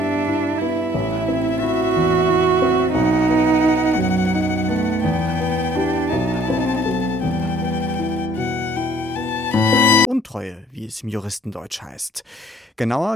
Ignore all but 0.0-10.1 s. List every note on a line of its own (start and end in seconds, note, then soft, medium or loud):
0.00 0.90 G2 soft
0.00 0.47 G3 soft
0.00 0.62 B3 soft
0.00 0.60 D4 medium
0.00 0.12 E4 soft
0.00 0.90 E5 soft
0.28 0.81 E4 soft
0.59 0.94 B3 soft
0.59 1.62 E4 medium
0.94 2.91 A1 medium
0.94 2.91 E5 medium
1.28 1.82 C4 soft
1.60 2.15 E4 soft
1.60 2.92 F#4 medium
1.96 2.49 E2 soft
2.29 2.82 E4 soft
2.62 2.95 C4 soft
2.92 4.98 B1 medium
2.92 3.97 D#4 medium
2.92 4.99 F#5 medium
3.29 3.84 B3 soft
3.63 4.19 D#4 soft
3.96 4.54 F#2 soft
3.96 4.70 F#3 medium
4.35 4.90 D#4 medium
4.68 5.05 A3 medium
4.68 5.03 B3 soft
5.03 6.09 E2 medium
5.03 5.76 B3 medium
5.03 6.08 G5 medium
5.40 5.97 B3 soft
5.75 6.11 D4 medium
5.75 6.08 E4 soft
5.75 6.08 G4 soft
6.10 7.19 B1 medium
6.10 6.47 D#4 medium
6.10 7.18 A5 soft
6.46 7.08 C4 soft
6.46 6.59 E4 medium
6.58 6.66 D#4 soft
6.65 6.77 C4 soft
6.75 6.85 D#4 soft
6.85 7.22 F#3 medium
6.85 7.19 F#4 soft
6.85 7.19 A4 soft
7.23 9.49 E2 soft
7.23 8.34 G3 medium
7.23 8.25 G5 soft
7.61 8.21 B3 soft
7.99 8.60 E4 soft
8.36 8.99 B2 soft
8.36 8.78 F#5 soft
8.76 9.39 E4 soft
8.76 9.17 G5 soft
9.16 9.53 B3 soft
9.16 9.53 A5 medium
9.54 10.05 A2 medium
9.54 10.05 B5 loud
9.73 10.00 C4 medium
9.91 10.05 E4 medium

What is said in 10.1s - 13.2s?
Untreue, wie es im Juristendeutsch heißt. Genauer